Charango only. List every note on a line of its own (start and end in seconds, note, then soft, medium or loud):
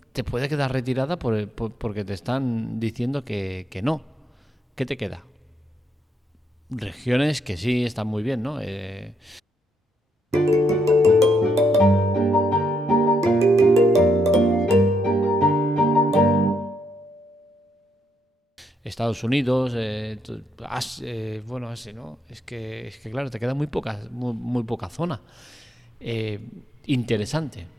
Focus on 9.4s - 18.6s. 10.34 10.69 A4 medium
10.34 10.70 D5 medium
10.34 10.71 F#5 medium
10.70 10.88 A4 medium
10.70 10.89 D5 medium
10.70 10.88 F#5 medium
10.89 11.07 D5 soft
10.89 11.07 F#5 soft
11.08 11.43 A4 medium
11.08 11.43 D5 medium
11.08 11.44 F#5 medium
11.44 11.62 A4 soft
11.44 11.61 D5 medium
11.44 11.60 F#5 medium
11.61 11.79 D5 soft
11.61 11.79 F#5 soft
11.79 12.15 G4 medium
11.79 12.14 A#4 medium
11.79 12.15 D5 medium
11.79 12.13 G5 medium
11.79 12.15 A#5 medium
12.15 12.33 A#4 soft
12.15 12.33 D5 medium
12.15 12.33 G5 medium
12.15 12.32 A#5 medium
12.33 12.50 A#4 soft
12.33 12.51 D5 soft
12.33 12.51 A#5 soft
12.51 12.88 G4 medium
12.51 12.88 A#4 medium
12.51 12.88 D5 medium
12.51 12.88 G5 medium
12.51 12.88 A#5 medium
12.89 13.07 A#4 medium
12.89 13.06 D5 medium
12.89 13.06 G5 medium
12.89 13.06 A#5 medium
13.07 13.24 A#4 soft
13.07 13.24 D5 soft
13.07 13.24 A#5 soft
13.25 13.59 A#4 medium
13.25 13.60 D5 medium
13.25 13.61 F5 medium
13.60 13.78 A#4 medium
13.60 13.79 D5 soft
13.60 13.78 F5 medium
13.79 13.96 D5 soft
13.79 13.97 F5 soft
13.97 14.32 A#4 medium
13.97 14.33 D5 medium
13.97 14.33 F5 medium
14.33 14.51 A#4 medium
14.33 14.51 D5 medium
14.33 14.50 F5 medium
14.51 14.68 D5 soft
14.51 14.68 F5 soft
14.68 15.05 G4 medium
14.68 15.04 A#4 medium
14.68 15.04 D5 medium
14.68 15.03 G5 medium
14.68 15.05 A#5 medium
15.04 15.23 A#4 medium
15.04 15.22 D5 medium
15.04 15.23 G5 medium
15.04 15.21 A#5 soft
15.23 15.40 A#4 soft
15.23 15.40 D5 soft
15.23 15.41 A#5 soft
15.41 15.77 G4 medium
15.41 15.76 A#4 medium
15.41 15.76 D5 medium
15.41 15.75 G5 medium
15.41 15.77 A#5 medium
15.76 15.95 A#4 medium
15.76 15.94 D5 medium
15.76 15.95 G5 medium
15.76 15.94 A#5 medium
15.95 16.14 A#4 soft
15.95 16.14 D5 soft
15.95 16.14 A#5 soft
16.14 16.43 G4 medium
16.14 16.44 A#4 medium
16.14 16.44 D5 medium
16.14 16.43 G5 medium
16.14 16.44 A#5 medium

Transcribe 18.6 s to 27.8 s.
Estados Unidos, eh, bueno, así, ¿no? Es que, es que claro, te queda muy poca, muy poca zona. Eh, interesante.